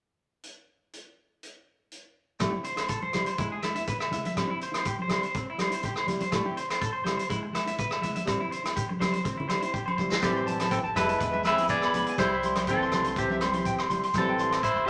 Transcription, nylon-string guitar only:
2.39 G3 C4 E4
2.51 E4
2.76 C4 E4
3.13 G3 C4 E4
3.38 G#3 B3 E4
3.62 G#3 E4
3.75 B3 E4
4.10 G#3 B3 E4
4.35 G3 C4 E4
4.46 C4 E4
4.71 C4 E4
5.08 G3 C4 E4
5.58 G3 C4 E4
5.70 C4 E4
6.06 G3 C4 E4
6.31 G3 C4 E4
6.45 C4 E4
6.69 C4, muted nylon-string guitar stroke
7.04 G3 C4 E4
7.29 G#3 B3 E4
7.52 G#3 B3 E4
7.66 B3 E4
8.01 G#3 B3 E4
8.25 G3 C4 E4
8.37 C4 E4
8.64 C4 E4
8.99 G3 C4 E4
9.48 G3 C4 E4
9.62 C4 E4
9.98 G3 C4 E4
10.22 G3 C4 E4
10.46 G3 C4 E4
10.95 G3 C4
11.08 C4 E4
11.20 G#3 B3 E4
11.43 G#3 B3 E4
11.58 B3 E4
11.94 G#3 B3 E4
12.17 G3 C4 E4
12.43 G3 C4
12.92 G3 C4 E4
13.06 C4 E4
13.42 G3 C4 E4
13.54 C4 E4
13.90 G3 C4 E4
14.15 G3 C4 E4
14.40 G3 C4 E4

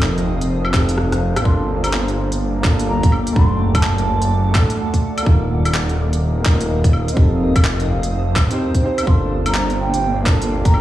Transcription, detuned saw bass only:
Already playing: F1
0.41 F1
0.74 F1
1.36 A1
1.45 G1
2.32 G1
3.36 F#1
4.22 F#1
4.55 A1
5.26 D#1
6.13 D#1
7.17 F1
8.04 F1
8.36 A1
9.07 G1
9.93 G1

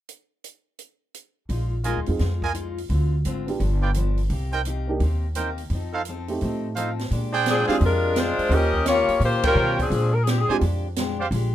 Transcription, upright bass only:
1.49 A#1
1.96 D#2
2.08 F2
2.20 F2
2.90 D2
3.25 G#1
3.60 G1
4.30 C2
5.00 D#2
5.70 F2
6.42 A2
7.11 A#2
7.68 muted upright bass stroke
7.81 F2
8.38 muted upright bass stroke
8.49 D#2
9.08 muted upright bass stroke
9.20 A#2
9.55 B2
9.90 A#2
10.49 muted upright bass stroke
10.61 F2
11.31 A#1

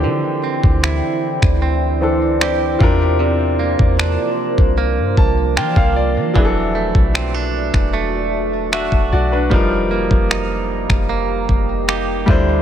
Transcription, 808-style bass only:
0.05 D3
0.64 D2
1.43 D2
2.81 E2
3.80 E2
4.58 C2
4.98 G2
5.18 C2
5.57 E3
5.76 C2
6.16 E3
6.36 E1
6.95 B1
7.74 E1
8.92 E1
9.13 B1
9.52 F1
10.11 F1
10.90 F1
11.49 F1
12.28 D2

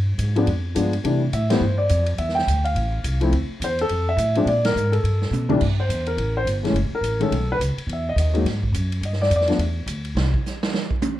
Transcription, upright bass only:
Already playing: G2
0.18 G#2
0.47 F2
0.76 G2
1.04 C3
1.33 A2
1.61 G2
1.90 F2
2.18 E2
2.47 D2
2.75 A1
3.04 C2
3.32 D2
3.49 muted upright bass stroke
3.60 E2
3.90 F2
4.17 A2
4.45 A#2
4.75 G#2
5.03 G2
5.31 B2
5.61 G2
5.89 E2
6.17 A1
6.45 G1
6.73 F#1
6.89 muted upright bass stroke
7.01 A1
7.31 B1
7.59 C#2
7.77 muted upright bass stroke
7.87 E2
8.16 D#2
8.44 G#2
8.72 F#2
9.01 G2
9.30 F2
9.58 E2
9.86 D2
10.15 C2

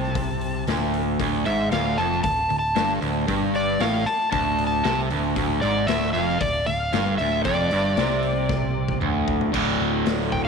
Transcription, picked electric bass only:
Already playing: C2
0.67 D1
1.20 D1
1.46 G#1
1.71 D1
1.98 F1
2.24 D1
2.49 D1
2.76 G1
3.02 D1
3.29 G1
3.80 A1
4.07 muted picked electric bass stroke
4.33 D1
4.85 C2
5.11 D1
5.36 D1
5.63 G#1
5.88 D1
6.15 F1
6.41 D1
6.67 D1
6.93 G1
7.19 D1
7.45 F1
7.72 G1
7.97 C2
9.02 D1
9.54 D1
9.79 D1
10.06 D1
10.32 D1

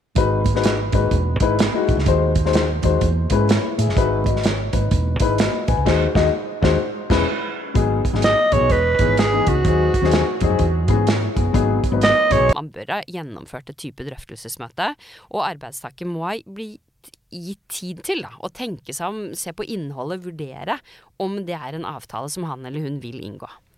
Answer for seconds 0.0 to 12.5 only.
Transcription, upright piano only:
0.16 G#3 D#4 F#4 B4
0.54 G#3 D#4 F#4 B4
0.93 G#3 D#4 F#4 B4
1.40 G#3 D#4 E4 B4
1.73 G#3 D#4 E4 F#4
2.06 G#3 D#4 F#4 C5
2.45 G#3 D#4 F#4 C5
2.83 G#3 D#4 F#4 C5
3.31 G#3 C#4 E4 B4
3.50 E4 C#5
3.78 G#4 E5
3.96 G#3 D#4 F#4 B4
4.26 F#4 D#5
4.45 C#5
4.73 D#4 B4
5.20 G#3 D#4 E4 B4
5.40 F#4
5.68 B4 G#5
5.85 G#3 D#4 F#4 C5
6.14 G#3 D#4 F#4 D#5
6.62 G#3 D#4 F#4 C5
7.09 G#3 C#4 E4 B4
7.74 F#3 B3 D#4 G#4
8.13 F#3 B3 D#4 G#4
8.52 F#3 B3 D#4 G#4
8.99 E3 B3 D#4 G#4
9.32 E3 B3 D#4 G#4
9.66 F#3 C4 D#4 G#4
10.03 F#3 C4 D#4 G#4
10.42 F#3 C4 D#4 G#4
10.88 E3 B3 C#4 G#4
11.07 E4 C#5
11.36 B3 G#4
11.53 F#3 B3 D#4 G#4
11.92 F#3 B3 D#4 B4
12.30 F#3 B3 D#4 G#4

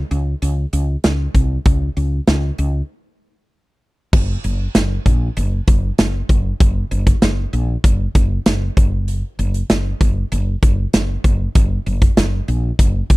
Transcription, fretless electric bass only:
0.11 C#2
0.42 C#2
0.73 C#2
1.04 C#2
1.35 C2
1.66 C#2
1.97 C#2
2.28 C#2
2.59 C#2
4.13 F#1
4.44 F#1
4.75 F#1
5.06 A#1
5.37 F#1
5.68 F#1
5.99 F#1
6.29 F#1
6.60 F#1
6.91 F#1
7.22 F#1
7.53 A#1
7.84 F#1
8.15 F#1
8.46 F#1
8.77 F#1
9.39 F#1
9.70 F#1
10.01 F#1
10.32 F#1
10.63 F#1
10.94 F#1
11.24 F#1
11.55 F#1
11.86 F#1
12.17 F#1
12.48 A#1
12.79 F#1
13.10 F#1

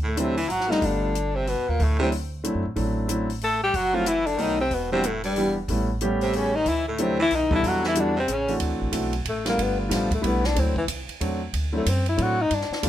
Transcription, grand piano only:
0.16 F#3 A3 C4 D4 E4
0.69 G3 A3 B3 D4 F4
1.99 F#3 A3 C4 D4 E4
2.44 F#3 A3 C4 D4 E4
2.76 F#3 A3 C4 D4 E4
3.08 F#3 A3 C4 D4 E4
3.93 F#3 A3 C4 E4 F#4
4.38 F#3 A3 B3 D#4 A4
4.92 E3 G3 B3 D4 F#4
5.38 E3 G3 B3 D4 G4
5.69 G3 A3 B3 C#4 E4
6.01 G3 A3 B3 C#4 G4
6.99 F#3 A3 C4 D4 E4
7.50 E3 G3 B3 D4 A4
7.94 E3 G3 B3 D4 F#4
8.47 E3 A3 C4 D4 F#4
8.92 E3 A3 C4 D4 F#4
9.45 G3 A3 B3 D4 F4
9.89 G3 A3 B3 D4 F4
10.22 G3 A3 B3 D4 E4
10.54 F#3 A3 C4 D4 E4
11.20 F#3 A3 C4 D4 F#4
11.72 F#3 A3 C4 D4 E4
12.16 F#3 A3 C4 D4 E4
12.83 G3 A3 B3 D4 F4

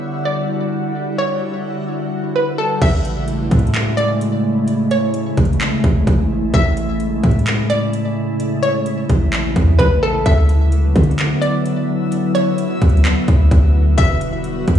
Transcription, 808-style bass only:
2.82 A1
3.51 A2
5.37 A1
5.84 A1
6.07 A1
6.54 A1
7.24 A2
9.10 A1
9.56 E2
9.79 A1
10.26 D2
10.96 D3
12.82 D2
13.28 D2
13.51 D2
13.98 E1
14.68 E2

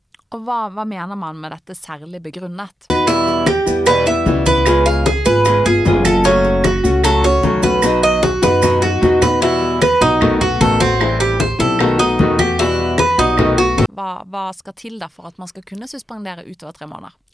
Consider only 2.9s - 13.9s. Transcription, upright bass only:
Already playing: E2
3.66 E2
4.26 C#2
5.26 G#1
5.65 G1
5.85 F#1
6.84 C#2
7.43 B1
8.42 F#2
9.02 E2
10.01 B1
10.60 A1
11.59 B1
12.19 E2
13.18 B1
13.78 A1

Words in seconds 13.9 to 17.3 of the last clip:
Hva, hva skal til da for at man skal kunne suspendere utover tre måneder?